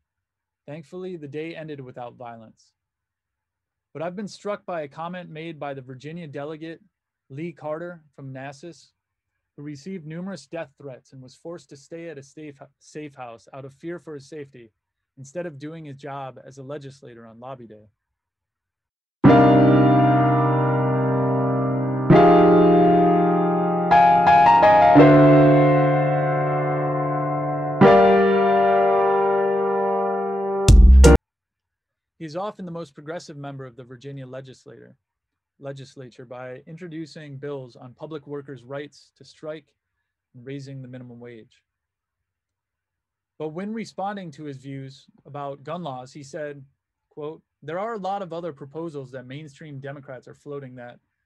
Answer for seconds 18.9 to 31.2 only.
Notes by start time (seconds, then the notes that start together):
19.24 C3 G3 D4 D#4
19.28 A#4 F5
22.10 F3 D#4 G4
22.14 G#4 F5
23.91 F5 G#5
24.27 F5 G#5
24.46 A#5
24.63 D#5 G#5
24.81 F5
24.95 D3 D4 F#4
24.99 C5 E5
27.81 G3 G4 A#4
27.85 D5 F5
30.68 C2, kick, closed hi-hat
31.04 D#3 F3 A#3 D4 A#4, closed hi-hat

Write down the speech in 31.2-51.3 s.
He is often the most progressive member of the Virginia legislature, legislature by introducing bills on public workers' rights to strike and raising the minimum wage. But when responding to his views about gun laws, he said, quote, there are a lot of other proposals that mainstream Democrats are floating that